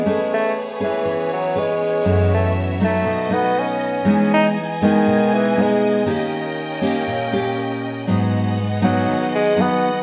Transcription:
Already playing: G#3 G#4
0.06 A3 B3 C#4 G#4 B4 C#5
0.34 A3
0.80 E3 C#4 G#4 B4
1.05 E3
1.33 F#3
1.55 G#3 C#4 G#4 B4
2.05 F#2 E3 A3 C#4 F#4 E5
2.34 A3
2.80 F#3 A3 D#4
2.84 A3
3.04 B2 B4 D#5
3.30 F#3 A3 D#4
3.34 B3
3.59 C#4
4.05 E3 G#3 B3 D#4 G#4 D#5 G#5
4.34 D#4
4.81 D#3 G#3 B3 D#4
5.07 B2
5.34 E3
5.57 G#3 B3 D#4
5.61 G#3
6.06 D#3 A#3 C#4 G4 A#4 G5
6.81 A#3 C#4 G4
7.07 A#2
7.32 A#3 C#4 G4
8.06 G#2 F#3 B3 D#4 G#4 D#5 F#5
8.81 F#3 B3 D#4
9.08 D#3
9.35 G#3
9.56 F#3 B3 D#4
9.61 B3

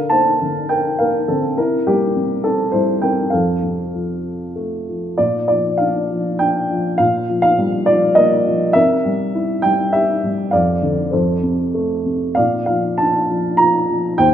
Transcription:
Already playing: D3 A#4 F5
0.10 A#3 C5 A5
0.41 D3
0.69 A#4 G5
0.99 A#3 A#4 F5
1.28 D3 C4 A4
1.57 C3 E4 A#4
1.87 G3 A#3 G4
2.16 C3
2.44 C4 A4
2.72 G3 E4 C5
3.02 C3 A#4 G5
3.30 F2 A4 F5
3.63 C3
3.94 F3
4.56 A3
4.88 F3
5.18 A#2 F4 D5
5.48 F3 D5
5.78 D4 F5
6.10 F3
6.39 D4 G5
6.71 F3
6.98 A#2 F5
7.29 F3
7.42 F5
7.58 G3
7.86 F3 D5
8.15 A#3 D#5
8.46 F3
8.73 C3 A#4 E5
9.05 G3
9.35 E4
9.62 G3 G5
9.93 G4 E5
10.24 G3
10.51 F2 D5 F5
10.82 D3
11.11 F2 A4 C5
11.43 C3
11.74 A3
12.06 C3
12.35 A#2 D5 F5
12.66 F3 F5
12.98 D4 A5
13.29 F3
13.57 F4 A#5
13.89 F3
14.18 D#2 C5 G5

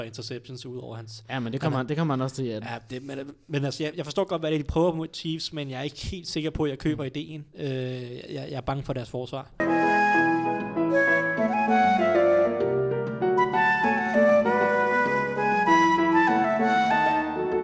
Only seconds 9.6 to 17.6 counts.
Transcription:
Already playing: E1
9.67 E3 E4 E5 G#5
9.81 G#3 G#4 B4
10.14 B1 E3 E4 E5
10.45 G#3 G#4 B4
10.60 A1
10.76 E3 E4 E5
10.91 C#5
11.07 E3 E4 E5
11.37 A2 A3 A4 C#5 E5
11.49 F#5
11.53 G#5
11.67 A3 A4 C#5 F#5
11.83 G2
11.98 F3 F4 E5 F5
12.14 F3 F4 D5 F5
12.45 A#3 A#4 D5
12.59 C2 G3 G4 A#4
12.91 C2 G3 G4 A#4
13.07 D2
13.21 F#3 F#4 F#5
13.37 B5
13.53 F#3 F#4 F#5 A5
13.83 A1 A3 A4 C#5 G#5
13.98 F#5
14.14 A3 A4 D5
14.29 G#1
14.44 F#3 F#4 B4 F#5
14.61 F#3 F#4 F#5
14.90 B3 B4 D5
15.05 C#2 G#3 G#4 B4
15.36 G#3 G#4 B4 G#5
15.52 F#2
15.66 E3 E4 E5 B5
15.98 E3 E4 E5
16.13 A5
16.28 C#2 A3 A4 C#5 F#5
16.44 E5
16.59 A3 A4 C#5 F#5
16.75 D#2
16.91 D#3 D#4 D#5 A5
17.06 D#3 D#4 D#5
17.36 F#3 F#4 A4
17.51 D2 F#3 F#4 A4

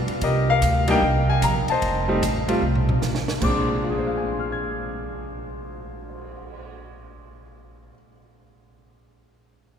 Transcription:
0.07 muted upright bass stroke, ride
0.21 C2 G4 A#4 D#5, kick, ride
0.50 A#4 F5
0.62 D2, kick, hi-hat pedal, ride
0.88 G3 A#3 D4 D#4 A#4 D#5 G5, ride
1.02 C2, kick
1.30 G#5
1.42 A#1 A#5, kick, hi-hat pedal, ride
1.68 C5 D#5 A5, muted upright bass stroke, ride
1.82 F1, kick, ride
2.08 G3 A3 C4 D#4
2.22 A1, kick, hi-hat pedal, ride
2.48 G3 A3 C4 F4, ride
2.62 C2
2.75 floor tom
2.89 floor tom
3.02 A1, snare, hi-hat pedal
3.15 snare
3.28 snare
3.41 A#1 A#2 G#3 C4 D4 D6, kick, crash
3.68 cymbal swell
3.82 F4
3.90 G#4
3.98 C5
4.07 F5
4.17 G#5
4.28 C6
4.39 F6
4.52 G#6

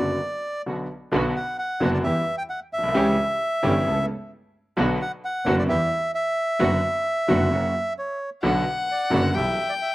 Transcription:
Already playing: F#1 F#2 D3 F#3 B3 D5
0.00 F#1 B3 D4 F#4
0.66 B1 B2 D3 F#3 B3 D4 F#4
1.12 B1 B2 D3 F#3 B3 D4 F#4
1.36 F#5
1.59 F#5
1.80 F#1 F#2 D3 F#3 B3 D4 F#4
1.93 D5
2.03 E2 E3 G3 B3 E4 G4 E5
2.38 G5
2.50 F#5
2.73 B1 E5
2.78 A#1
2.83 B1
2.88 C2
2.94 C#2 C#3 E3 G3 C#4 E4 G4
3.63 G1 G2 E3 G3 C#4 E4 G4
3.86 C#2 C#3 A3 B3 C#4 E4 A4
4.77 B1 B2 D3 F#3 B3 D4 F#4
5.02 F#5
5.25 F#5
5.46 F#1 F#2 D3 F#3 B3 D4 F#4
5.58 D5
5.68 E2 E3 G3 B3 E4 G4 E5
6.15 E5
6.59 F#1 F#2 D3 F#3 B3 D4 F#4
7.28 F#1 F#2 D3 F#3 B3 D4 F#4
7.51 F#1 F#2 C#3 F#3 A#3 C#4 F#4
7.99 C#5
8.43 B1 B2 D3 F#3 B3 D4 F#4 F#5
8.91 D5
9.10 F#1 F#2 D3 F#3 B3 D4 F#4
9.26 F#5
9.34 B1 B2 E3 G3 B3 E4 G4 E5 G5
9.69 D5
9.82 E5

